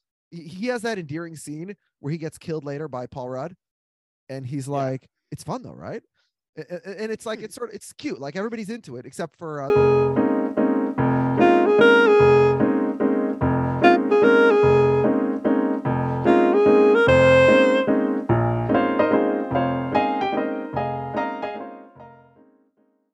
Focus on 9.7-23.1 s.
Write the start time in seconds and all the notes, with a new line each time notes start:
Already playing: G#4
9.75 F1
10.16 G#3 A#3 C4 C#4 D#4
10.57 G#3 A#3 C4 C#4 D#4
10.98 F1 F2
11.37 G#3 A#3 C4 C#4 D#4 F4
11.66 G#4
11.78 G#3 A#3 C4 C#4 D#4 A#4
12.07 G#4
12.19 F1
12.59 G#3 A#3 C4 C#4 D#4
13.00 G#3 A#3 C4 C#4 D#4
13.41 F1 F2
13.81 G#3 A#3 C4 C#4 D#4 F4
14.11 G#4
14.22 G#3 A#3 C4 C#4 D#4 A#4
14.51 G#4
14.63 F1
15.04 G#3 A#3 C4 C#4 D#4
15.44 G#3 A#3 C4 C#4 D#4
15.85 F1 F2
16.25 G#3 A#3 C4 C#4 D#4 F4
16.54 G#4
16.65 G#3 A#3 C4 C#4 D#4
16.95 A#4
17.07 F1 F2 C5
17.48 G#3 A#3 C4 C#4 D#4
17.87 G#3 A#3 C4 C#4 D#4
18.29 A#1 A#2
18.69 G#3 A#3 C4 C#4 D#4
18.74 F4 C5 C#5 F5
18.99 D#4 A#4 C5 D#5
19.10 G#3 A#3 C4 C#4 D#4 F4 G#4 C5
19.51 F1 F2
19.55 F4 C5 C#5 F5
19.92 G#3 A#3 C4 C#4 D#4 G#4 D#5 F5 G#5
20.21 G4 G5
20.32 G#3 A#3 C4 C#4 D#4
20.37 D#4 A#4 C5 D#5
20.73 F1 G#4 D#5 F5 G#5
21.13 G#3 A#3 C4 C#4 D#4 A#4 D#5 A#5
21.18 F5
21.42 G#4 D#5 F5 G#5
21.54 G#3 A#3 C4 C#4 D#4
21.60 F4 C5 C#5 F5
21.95 F1
22.00 A#4 D#5 F5 A#5
22.36 G#3 A#3 C4 C#4 D#4
22.77 G#3 A#3 C4 C#4 D#4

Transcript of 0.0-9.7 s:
he, he has that endearing scene where he gets killed later by paul rudd. And he's like it's fun though right and it's like it's sort of it's cute like everybody's into it except for uh,